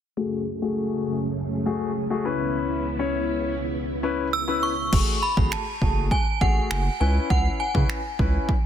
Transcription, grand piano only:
0.17 0.40 A3 medium
0.17 0.41 F#4 medium
0.17 0.41 G#4 medium
0.62 1.16 A3 medium
0.62 1.16 F#4 medium
0.62 1.16 G#4 medium
1.66 1.89 A3 medium
1.66 1.89 F#4 medium
1.66 1.89 G#4 medium
2.10 2.25 A3 medium
2.10 2.25 F#4 medium
2.10 2.25 G#4 medium
2.25 2.85 C#4 medium
2.25 2.85 E4 medium
2.25 2.85 B4 medium
2.99 3.54 C#4 medium
2.99 3.54 E4 medium
2.99 3.54 C#5 medium
4.03 4.27 C#4 medium
4.03 4.27 E4 medium
4.03 4.27 B4 medium
4.48 4.71 C#4 medium
4.48 4.71 E4 medium
4.48 4.71 B4 medium
4.92 5.16 A3 medium
4.92 5.16 F#4 medium
4.92 5.16 G#4 medium
5.37 5.60 A3 medium
5.37 5.60 F#4 medium
5.37 5.60 G#4 medium
5.81 6.13 A3 medium
5.81 6.13 F#4 medium
5.81 6.13 G#4 medium
6.41 6.80 A3 medium
6.41 6.80 F#4 medium
6.41 6.80 G#4 medium
7.00 7.60 C#4 medium
7.00 7.60 E4 medium
7.00 7.60 B4 medium
7.74 7.98 C#4 medium
7.74 7.98 E4 medium
7.74 7.98 B4 medium
8.19 8.50 C#4 medium
8.19 8.50 E4 medium
8.19 8.51 B4 medium

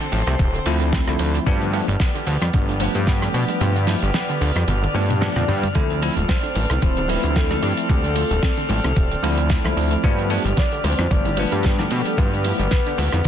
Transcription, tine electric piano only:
0.66 1.04 F3 loud
0.66 1.04 A3 medium
0.66 1.04 C4 medium
0.66 1.05 E4 loud
1.07 1.44 F3 medium
1.07 1.44 A3 medium
1.07 1.44 C4 medium
1.07 1.44 E4 medium
1.46 1.70 F3 loud
1.46 1.70 A3 medium
1.46 1.70 B3 medium
1.46 1.71 D4 loud
1.73 1.85 F3 medium
1.73 1.85 A3 medium
1.73 1.85 B3 medium
1.73 1.85 D4 loud
2.53 2.72 F3 medium
2.53 2.72 A3 medium
2.53 2.72 B3 medium
2.53 2.72 D4 medium
2.79 3.57 F3 medium
2.79 3.58 A3 medium
2.79 3.58 B3 medium
2.79 3.58 D4 loud
3.60 3.72 F3 medium
3.60 3.73 A3 medium
3.60 3.73 B3 medium
3.60 3.73 F4 medium
3.87 3.99 F3 medium
3.87 3.99 A3 medium
3.87 3.99 B3 medium
3.87 4.00 E4 medium
4.94 5.13 F3 medium
4.94 5.13 A3 medium
4.94 5.13 B3 medium
4.94 5.13 D4 loud
5.21 5.33 F3 loud
5.21 5.33 A3 medium
5.21 5.33 B3 medium
5.21 5.34 D4 loud
5.36 5.46 F3 medium
5.36 5.46 A3 medium
5.36 5.46 B3 medium
5.36 5.46 D4 medium
5.75 5.99 F3 loud
5.75 5.99 A3 medium
5.75 5.99 C4 medium
5.75 5.99 E4 loud
6.02 6.14 F3 medium
6.02 6.14 A3 medium
6.02 6.14 C4 medium
6.02 6.14 E4 loud
6.82 7.00 F3 medium
6.82 7.00 A3 medium
6.82 7.01 C4 medium
6.82 7.01 E4 medium
7.08 7.86 F3 medium
7.08 7.86 A3 medium
7.08 7.86 C4 medium
7.08 7.87 E4 loud
7.89 8.01 F3 medium
7.89 8.01 A3 medium
7.89 8.01 C4 medium
7.89 8.02 G4 medium
8.16 8.28 F3 medium
8.16 8.28 A3 medium
8.16 8.28 C4 medium
8.16 8.28 F4 medium
9.23 9.61 F3 loud
9.23 9.61 A3 medium
9.23 9.61 C4 medium
9.23 9.62 E4 loud
9.64 10.00 F3 medium
9.64 10.01 A3 medium
9.64 10.01 C4 medium
9.64 10.01 E4 medium
10.03 10.27 F3 loud
10.03 10.27 A3 medium
10.03 10.28 B3 medium
10.03 10.28 D4 loud
10.30 10.42 F3 medium
10.30 10.42 A3 medium
10.30 10.42 B3 medium
10.30 10.42 D4 loud
11.11 11.29 F3 medium
11.11 11.29 A3 medium
11.11 11.29 B3 medium
11.11 11.29 D4 medium
11.37 12.15 F3 medium
11.37 12.15 A3 medium
11.37 12.15 B3 medium
11.37 12.16 D4 loud
12.18 12.30 F3 medium
12.18 12.30 A3 medium
12.18 12.30 B3 medium
12.18 12.30 F4 medium
12.45 12.57 F3 medium
12.45 12.57 A3 medium
12.45 12.57 B3 medium
12.45 12.57 E4 medium

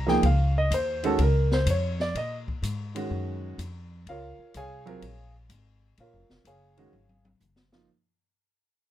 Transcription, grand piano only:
0.07 0.21 F3 medium
0.07 0.21 A#3 medium
0.07 0.22 D#4 medium
0.07 0.22 G#4 medium
0.07 0.24 G5 medium
0.26 0.56 F5 medium
0.58 0.72 D#5 medium
0.74 1.04 C5 medium
1.03 1.17 D#3 medium
1.03 1.18 G#3 medium
1.03 1.18 C#4 medium
1.03 1.18 F#4 medium
1.03 1.19 A4 medium
1.22 1.52 A#4 medium
1.53 1.67 C5 medium
1.70 2.00 C#5 medium
2.01 2.15 D5 medium
2.17 2.36 D#5 medium
2.95 3.55 D#3 medium
2.95 3.55 G#3 medium
2.95 3.56 C#4 medium
2.95 3.56 F#4 medium
4.09 4.52 F4 medium
4.09 4.52 A#4 medium
4.09 4.52 C#5 medium
4.09 4.52 F5 medium
4.57 5.32 G#4 medium
4.57 5.32 C#5 medium
4.57 5.32 F5 medium
4.57 5.32 G#5 loud
4.86 5.00 F#3 medium
4.86 5.00 C4 medium
4.86 5.00 F4 medium
4.86 5.01 A#4 medium
6.00 6.43 F4 soft
6.00 6.44 A#4 soft
6.00 6.44 C#5 soft
6.00 6.43 F5 medium
6.47 7.22 G#4 medium
6.47 7.22 C#5 medium
6.47 7.22 F5 medium
6.47 7.22 G#5 medium
6.77 6.91 D#3 medium
6.77 6.91 G#3 medium
6.77 6.92 C#4 medium
6.77 6.92 F#4 medium
7.72 7.86 F3 medium
7.72 7.87 A#3 medium
7.72 7.87 D#4 medium
7.72 7.87 F4 medium

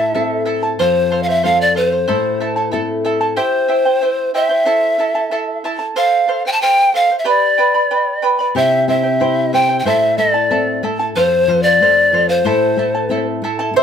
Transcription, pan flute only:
0.00 0.42 E5 medium
0.80 1.25 C5 medium
1.23 1.31 F5 medium
1.29 1.46 E5 medium
1.45 1.60 F5 medium
1.61 1.76 D5 loud
1.77 2.70 C5 medium
3.37 4.31 C5 loud
4.35 5.61 E5 loud
5.97 6.42 F5 medium
6.47 6.54 G5 loud
6.52 6.63 A5 medium
6.61 6.95 G5 loud
6.95 7.18 F5 loud
7.19 7.30 E5 medium
7.28 8.25 D5 medium
8.58 8.87 E5 medium
8.89 9.55 E5 medium
9.54 9.79 G5 medium
9.79 9.88 G5 medium
9.86 10.19 E5 loud
10.18 10.83 D5 medium
11.16 11.64 C5 loud
11.63 12.30 D5 loud
12.29 13.26 C5 medium

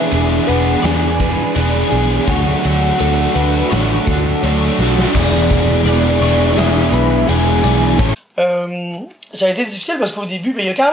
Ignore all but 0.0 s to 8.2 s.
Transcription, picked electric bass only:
0.12 0.38 E1 medium
0.49 0.75 E1 medium
0.84 1.36 E2 medium
1.56 1.82 E1 medium
1.92 2.18 B1 medium
2.28 2.54 D2 medium
2.65 2.91 D2 medium
3.01 3.26 D2 medium
3.36 3.61 D2 medium
3.72 3.98 A1 medium
4.08 4.33 D2 medium
4.43 4.69 D2 medium
4.79 5.04 B1 medium
5.15 5.47 E1 loud
5.51 5.83 E1 medium
5.84 6.17 E1 medium
6.21 6.53 E1 loud
6.57 6.89 E1 medium
6.92 7.24 B1 medium
7.29 7.60 E1 medium
7.64 7.96 B1 medium
7.99 8.15 A1 loud

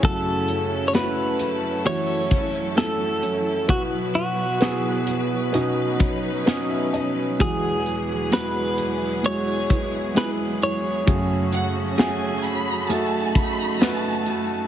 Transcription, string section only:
0.04 14.67 F#3 medium
0.04 3.66 C#4 medium
0.04 5.50 E4 medium
0.04 3.65 A4 medium
3.69 5.52 B3 medium
3.69 7.37 B4 medium
5.54 7.38 C#4 medium
5.54 7.38 D#4 medium
7.40 11.04 B3 medium
7.40 11.05 E4 medium
7.40 11.04 G#4 medium
11.09 14.67 A3 medium
11.09 12.89 C#4 medium
11.09 14.67 F#4 medium
12.91 14.67 D#4 medium

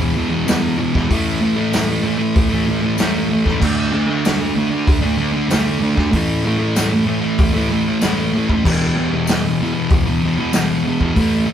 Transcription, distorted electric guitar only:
0.00 0.15 B2 medium
0.00 0.17 E3 medium
0.14 0.45 E2 medium
0.14 0.33 B2 medium
0.14 0.29 E3 medium
0.30 0.49 E3 medium
0.34 0.47 B2 medium
0.46 0.76 E2 medium
0.46 0.79 B2 medium
0.46 0.80 E3 loud
0.78 1.08 E2 medium
0.78 0.97 B2 medium
0.78 0.92 E3 medium
0.94 1.08 E3 medium
0.98 1.09 B2 medium
1.09 1.39 A2 medium
1.09 1.41 E3 loud
1.09 1.44 A3 loud
1.41 1.88 A2 medium
1.41 1.58 E3 medium
1.45 1.56 A3 medium
1.56 2.04 E3 medium
1.56 2.07 A3 medium
2.04 2.52 A2 medium
2.04 2.21 E3 medium
2.04 2.18 A3 medium
2.18 2.53 E3 medium
2.18 2.49 A3 medium
2.49 2.70 A3 medium
2.54 2.67 E3 medium
2.66 2.96 A2 medium
2.66 2.84 E3 medium
2.70 2.81 A3 medium
2.81 2.98 E3 medium
2.81 3.01 A3 medium
2.97 3.28 A2 medium
2.97 3.30 E3 loud
3.01 3.33 A3 loud
3.29 3.60 A2 medium
3.29 3.49 E3 medium
3.33 3.45 A3 medium
3.45 3.62 A3 medium
3.50 3.62 E3 medium
3.60 3.91 D3 medium
3.60 3.93 A3 medium
3.65 3.94 D4 loud
3.92 4.40 D3 medium
3.92 4.10 A3 medium
3.92 4.05 D4 medium
4.07 4.57 D4 medium
4.11 4.55 A3 medium
4.54 5.02 D3 medium
4.54 4.73 A3 medium
4.54 4.69 D4 medium
4.70 5.04 A3 medium
4.70 5.00 D4 medium
5.01 5.17 A3 medium
5.01 5.19 D4 medium
5.17 5.47 D3 medium
5.17 5.35 A3 medium
5.17 5.32 D4 medium
5.33 5.49 A3 medium
5.33 5.51 D4 medium
5.48 5.78 D3 medium
5.48 5.80 A3 loud
5.52 5.82 D4 loud
5.80 6.11 D3 medium
5.80 5.98 A3 medium
5.80 5.94 D4 medium
5.96 6.12 A3 medium
5.96 6.11 D4 medium
6.12 6.42 A2 medium
6.12 6.45 E3 loud
6.12 6.46 A3 medium
6.43 6.91 A2 medium
6.43 6.62 E3 medium
6.43 6.57 A3 medium
6.58 7.07 A3 medium
6.63 7.06 E3 medium
7.04 7.53 A2 medium
7.04 7.25 E3 medium
7.04 7.20 A3 medium
7.21 7.52 A3 medium
7.26 7.57 E3 medium
7.53 7.71 A3 medium
7.58 7.71 E3 medium
7.69 7.99 A2 medium
7.69 7.88 E3 medium
7.69 7.83 A3 medium
7.85 8.02 E3 medium
7.85 8.03 A3 medium
8.00 8.32 A2 medium
8.00 8.35 E3 medium
8.04 8.36 A3 loud
8.34 8.63 A2 medium
8.34 8.53 E3 medium
8.34 8.48 A3 medium
8.49 8.68 E3 medium
8.49 8.63 A3 medium
8.64 8.94 E2 medium
8.64 8.97 B2 medium
8.68 8.99 E3 loud
8.96 9.43 E2 medium
8.96 9.14 B2 medium
8.96 9.12 E3 medium
9.12 9.61 B2 medium
9.12 9.63 E3 medium
9.60 10.07 E2 medium
9.60 9.77 B2 medium
9.60 9.73 E3 medium
9.74 10.04 E3 medium
9.78 10.08 B2 medium
10.05 10.23 B2 medium
10.05 10.25 E3 medium
10.22 10.52 E2 medium
10.22 10.41 B2 medium
10.26 10.37 E3 medium
10.38 10.56 E3 medium
10.42 10.53 B2 medium
10.53 10.83 E2 medium
10.53 10.84 B2 medium
10.57 10.87 E3 medium
10.84 11.14 E2 medium
10.84 11.03 B2 medium
10.88 10.99 E3 medium
11.00 11.14 B2 medium
11.00 11.14 E3 medium
11.15 11.45 A2 loud
11.15 11.47 E3 medium
11.19 11.50 A3 loud
11.46 11.53 A2 medium
11.46 11.53 E3 medium
11.46 11.53 A3 medium

